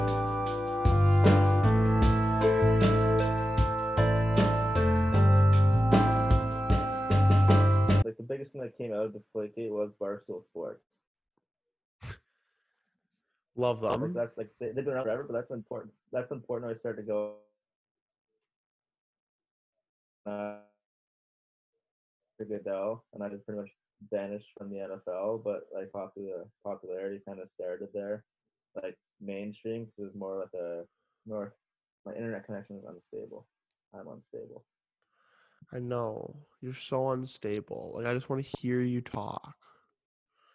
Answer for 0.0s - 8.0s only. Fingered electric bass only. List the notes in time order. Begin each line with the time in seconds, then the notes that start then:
Already playing: A1
0.85 G1
1.64 A1
2.62 A1
3.97 A1
4.75 F1
5.14 G1
5.73 A1
7.10 G1
7.88 G1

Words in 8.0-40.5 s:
Like the biggest thing that came out of the Deflategate was Barstool Sports. Love So, like, that's like they, they've been around forever, but that's important. That's when Portnoy started to go. Uh, Goodell, and I just pretty much vanished from the NFL. But like popular popularity kind of started there, like mainstream because it was more like a north. My internet connection is unstable. I'm unstable. I know. You're so unstable. Like I just want to hear you talk.